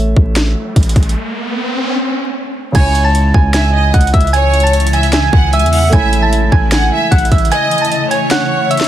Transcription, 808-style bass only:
Already playing: A1
0.17 A1
0.76 A1
0.96 A1
2.75 C#2
3.34 C#2
3.94 C#2
4.14 C#2
5.33 C#2
5.63 E2
5.93 A1
6.52 A1
7.12 A1
7.32 A1

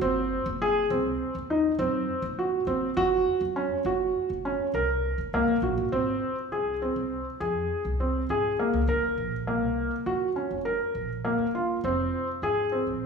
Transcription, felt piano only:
0.02 C4
0.62 G#4
0.91 C4
1.50 D#4
1.79 C4
2.39 F#4
2.67 C4
2.97 F#4
3.56 C#4
3.86 F#4
4.45 C#4
4.75 A#4
5.34 A#3
5.63 F#4
5.92 C4
6.52 G#4
6.82 C4
7.40 G#4
8.00 C4
8.30 G#4
8.59 A#3
8.89 A#4
9.47 A#3
10.06 F#4
10.36 C#4
10.65 A#4
11.25 A#3
11.55 F4
11.84 C4
12.43 G#4
12.72 C4

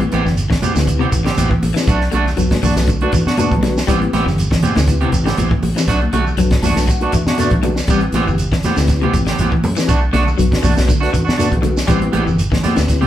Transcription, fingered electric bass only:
0.13 A1
0.26 G1
0.76 D2
1.12 A1
1.38 A1
1.63 A1
1.87 B1
2.14 B1
2.38 B1
2.63 B1
2.76 B1
3.27 B2
3.52 B1
3.88 A1
4.13 A1
4.26 G1
4.76 D2
5.13 A1
5.38 A1
5.63 A1
5.88 B1
6.13 B1
6.37 B1
6.62 B1
6.76 B1
7.14 muted fingered electric bass stroke
7.26 B2
7.51 B1
7.88 A1
8.13 A1
8.26 G1
8.77 D2
9.14 A1
9.39 A1
9.64 F#2
9.89 B1
10.14 B1
10.39 B1
10.64 B1
10.78 B1
11.29 B2
11.52 B1
11.88 A1
12.14 A1
12.27 G1
12.77 D2

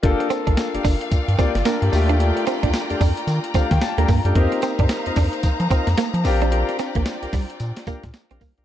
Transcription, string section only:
0.03 F4 D5 F5 G5
1.93 A#5
4.35 D#4 C5 F5 A#5
6.25 F4 D5 G5

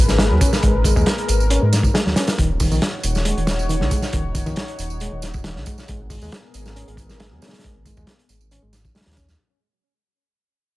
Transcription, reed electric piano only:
0.19 G#3
0.31 F#3
0.41 C#4
0.63 G#3
0.84 G#3
0.96 G#3
1.50 C#4
1.62 G#3
1.94 G#3
2.06 F#3
2.16 C#4
2.38 D#3
2.60 D#3
2.71 D#3
3.25 G#3
3.37 D#3
3.69 D#3
3.80 C#3
3.91 G#3
4.13 D#3
4.35 D#3
4.46 D#3
5.01 G#3
5.12 D#3
5.45 D#3
5.56 C#3
5.67 G#3
5.89 G#3
6.10 G#3
6.22 G#3
6.76 C#4
6.88 G#3
7.20 G#3
7.32 F#3
7.42 C#4
7.64 G#3
7.86 G#3
7.97 G#3
8.52 C#4
8.62 G#3
8.95 G#3
9.06 F#3
9.17 C#4

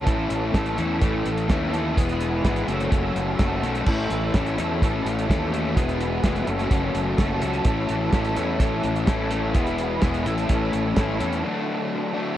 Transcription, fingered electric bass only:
0.07 A1
0.31 A1
0.54 A1
0.79 E2
1.02 A1
1.26 A1
1.50 D#2
1.97 E1
2.45 G#1
2.68 F#1
2.92 F#1
3.16 F#1
3.39 F#1
3.63 B1
3.87 A1
4.11 A1
4.34 A1
4.59 E2
4.82 A1
5.05 A1
5.30 D#2
5.77 E1
6.24 F1
6.47 F#1
6.71 F#1
6.95 F#1
7.19 F#1
7.42 C#2
7.65 A1
7.90 A1
8.13 A1
8.37 E2
8.60 A1
8.84 A1
9.08 A1
9.55 E1
10.02 E1
10.26 A1
10.50 A1
10.74 A1
10.97 A1
11.20 E2

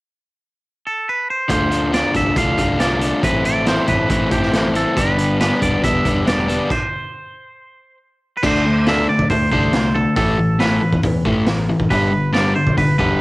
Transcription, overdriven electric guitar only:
1.49 D3 A3 D4 F4
1.70 A3 D4 F4
1.92 D3 A3 D4 F4
2.14 A3 D4 F4
2.36 D3 A3 D4 F4
2.57 D3 A3 D4 F4
2.79 D3 A3 D4 F4
3.00 A3 D4 F4
3.22 A2 E3 A3 C4 E4
3.44 A3 C4 E4
3.66 A2 E3 A3 C4 E4
3.88 A3 C4 E4
4.09 E3 A3 C4 E4
4.31 A2 E3 A3 C4 E4
4.53 E3 A3 C4 E4
4.75 A3 C4 E4
4.96 G2 D3 G3 B3 D4
5.18 G3 B3 D4
5.40 G2 D3 G3 B3 D4
5.61 G3 B3 D4
5.83 D3 G3 B3 D4
6.05 G2 D3 G3 B3 D4
6.26 D3 G3 B3 D4
6.48 G3 B3 D4
8.43 D3 A3 D4
8.65 D3 A3
8.87 D3 A3 D4
9.09 D3 A3
9.31 D3 A3
9.52 D3 A3 D4
9.74 D3 A3
9.95 D3 A3
10.17 A2 E3 A3
10.38 A2 E3
10.59 A2 E3 A3
10.81 A2 E3
11.03 A2 E3
11.25 A2 E3 A3
11.47 A2 E3
11.69 A2 E3
11.90 G2 D3 G3
12.12 G2 D3
12.33 G2 D3 G3
12.55 G2 D3
12.77 G2 D3
12.99 G2 D3 G3

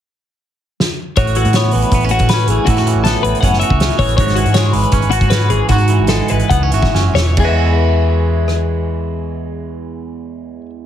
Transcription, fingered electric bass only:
1.17 A1
1.45 A2
1.74 A1
1.92 A1
2.20 A2
2.48 A1
2.67 A2
2.95 A1
3.24 A1
3.43 F#1
3.70 C#2
3.99 A1
4.18 G#1
4.45 G#2
4.73 G#1
4.92 G#1
5.22 G#2
5.49 G#1
5.69 G#2
5.99 G#1
6.31 G#1
6.51 C#2
6.72 G#1
6.93 F#1
7.13 E1
7.37 E2

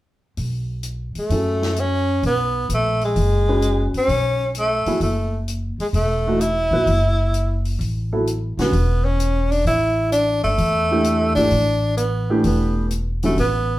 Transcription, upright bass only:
0.37 B1
1.15 muted upright bass stroke
1.30 F#2
2.23 B1
2.69 A#1
3.16 F#1
3.93 muted upright bass stroke
4.08 B1
4.85 muted upright bass stroke
5.00 F#1
5.78 muted upright bass stroke
5.93 E1
6.71 A#1
6.86 F#1
7.79 A1
8.57 A#1
8.72 E1
9.65 A1
10.44 G1
10.58 E2
11.36 G#1
11.51 A1
12.44 E1
13.37 A1

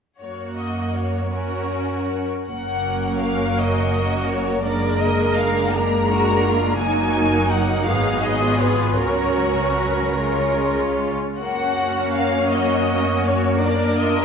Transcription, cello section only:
0.22 F#2
3.58 F#4
4.65 A#4
5.77 D4
6.12 F#4
6.47 F4
6.81 D#4
7.87 G#4
9.02 A#4
11.38 F#4
12.52 F#4
13.61 A#4

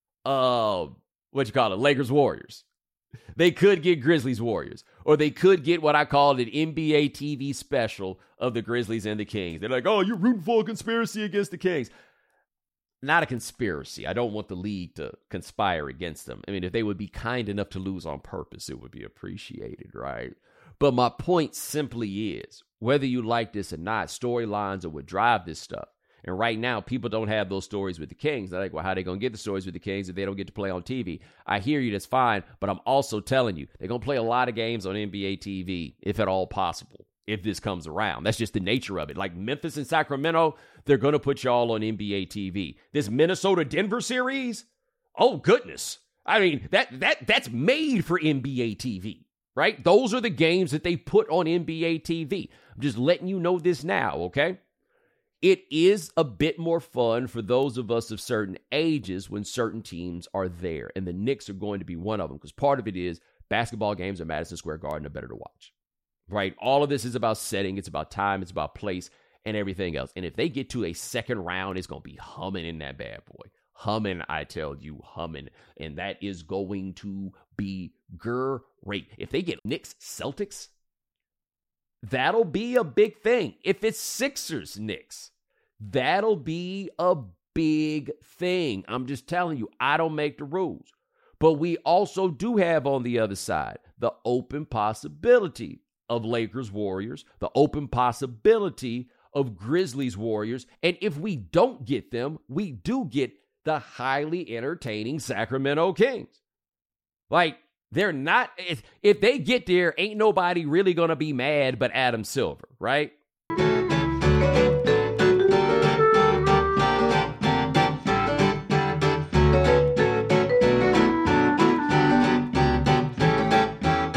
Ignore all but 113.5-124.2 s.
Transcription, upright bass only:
113.57 B1
113.89 C#2
114.21 D2
114.84 A1
115.48 G1
116.12 D2
116.77 A#1
117.41 F1
118.05 A1
118.70 E2
119.33 D2
119.96 A1
120.61 B1
121.25 F#2
121.89 G1
122.53 C#2
122.86 B1
123.17 A1
123.81 E2

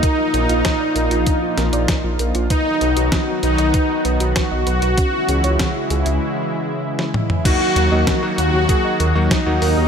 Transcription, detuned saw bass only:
0.34 A#1
0.50 A#1
0.96 A#1
1.11 A#1
1.58 A#1
1.73 A#1
2.04 A#1
2.19 A#1
2.35 A#1
2.81 B1
2.97 B1
3.43 B1
3.59 B1
4.05 B1
4.20 B1
4.51 B1
4.67 B1
4.82 B1
5.29 C#2
5.44 C#2
5.90 C#2
6.06 C#2
7.76 D#2
7.92 D#2
8.38 D#2
8.54 D#2
9.00 D#2
9.15 D#2
9.46 D#2
9.62 D#2
9.78 D#2

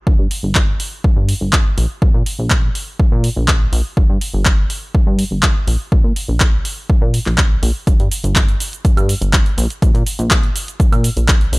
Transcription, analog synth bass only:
0.07 G1
0.19 G2
0.43 G1
1.16 G2
1.41 G1
1.78 A#1
2.02 A#1
2.14 A#2
2.39 A#1
3.12 A#2
3.36 A#1
3.72 A#1
3.97 G1
4.10 G2
4.34 G1
5.07 G2
5.31 G1
5.67 A#1
5.92 A#1
6.04 A#2
6.28 A#1
7.02 A#2
7.26 A#1
7.63 A#1
7.87 G1
8.00 G2
8.24 G1
8.85 G2
8.97 G2
9.21 G1
9.58 A#1
9.82 A#1
9.95 A#2
10.19 A#1
10.92 A#2
11.17 A#1
11.53 A#1

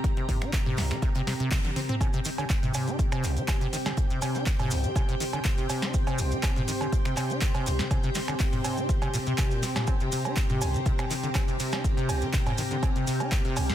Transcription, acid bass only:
0.17 C3
0.29 C3
0.42 D#4
0.66 C3
0.78 C2
0.91 F3
1.02 C3
1.15 C3
1.27 C3
1.40 C3
1.52 C3
1.65 D3
1.76 C4
1.89 C4
2.01 C3
2.14 C3
2.25 D#3
2.38 D3
2.63 C3
2.75 C3
2.87 D#4
3.12 C3
3.24 C2
3.36 F3
3.48 C3
3.61 C3
3.73 D#3
3.86 D3
4.10 C3
4.22 C3
4.35 D#4
4.60 C3
4.71 C2
4.84 F3
4.96 C3
5.09 C3
5.20 D#3
5.33 D3
5.58 C3
5.70 C3
5.83 D#4
6.07 C3
6.19 C2
6.32 F3
6.44 C3
6.56 C3
6.68 D#3
6.81 D3
7.05 C3
7.17 C3
7.30 D#4
7.55 C3
7.66 C2
7.79 F3
7.91 C3
8.04 C3
8.16 D#3
8.28 D3
8.53 C3
8.65 C3
8.78 D#4
9.02 C3
9.14 A#2
9.27 C3
9.38 C3
9.51 A#2
9.63 C3
9.76 A#2
9.88 C4
10.01 C3
10.12 C3
10.25 D#4
10.50 C3
10.62 C2
10.74 F3
10.86 C3
10.99 C3
11.10 D#3
11.23 D3
11.35 C4
11.48 C3
11.60 C3
11.73 D#4
11.97 C3
12.09 C2
12.22 F3
12.34 C3
12.46 C3
12.58 D#3
12.71 D3
12.83 C4
12.96 C3
13.07 C3
13.20 D#4
13.45 C3
13.57 C2
13.70 F3

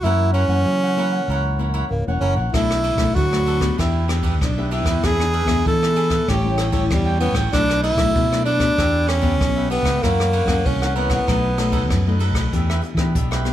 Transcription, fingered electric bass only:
0.03 F#2
0.48 F#2
0.65 F#3
1.28 C#2
1.91 C#1
2.08 E1
2.21 F#1
2.35 A#1
2.54 B1
2.96 B1
3.16 D2
3.79 E2
4.42 B1
4.83 E2
5.04 E2
5.45 E2
5.66 E3
6.28 A1
6.91 E2
7.32 A1
7.53 B1
7.95 B1
8.16 B2
8.78 E2
9.41 B1
9.83 C#2
10.03 F#2
10.45 F#2
10.66 C2
11.28 B1
11.90 F#2
12.32 B1
12.53 E2
12.95 E3
13.15 B1

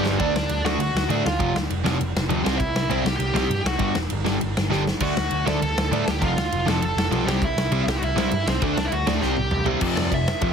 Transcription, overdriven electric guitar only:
Already playing: G2 D3 G3
0.19 D3 A3 D4
0.65 D3 A3 D4
1.09 D3 A3 D4
1.39 F2 C3 F3
1.85 F2 C3 F3
2.29 F2 C3 F3
2.44 C3 G3 C4
2.90 C3 G3 C4
3.34 C3 G3 C4
3.79 G2 D3 G3
4.25 G2 D3 G3
4.70 G2 D3 G3
5.01 D3 A3 D4
5.46 D3 A3 D4
5.92 D3 A3 D4
6.22 F2 C3 F3
6.66 F2 C3 F3
7.12 F2 C3 F3
7.27 C3 G3 C4
7.72 C3 G3 C4
8.16 C3 G3 C4
8.62 D3 A3 D4
9.07 D3 A3 D4
9.22 C3 G3 C4
9.66 C3 G3 C4
9.81 F2 C3 F3
10.12 F2 C3
10.41 F2 C3 F3

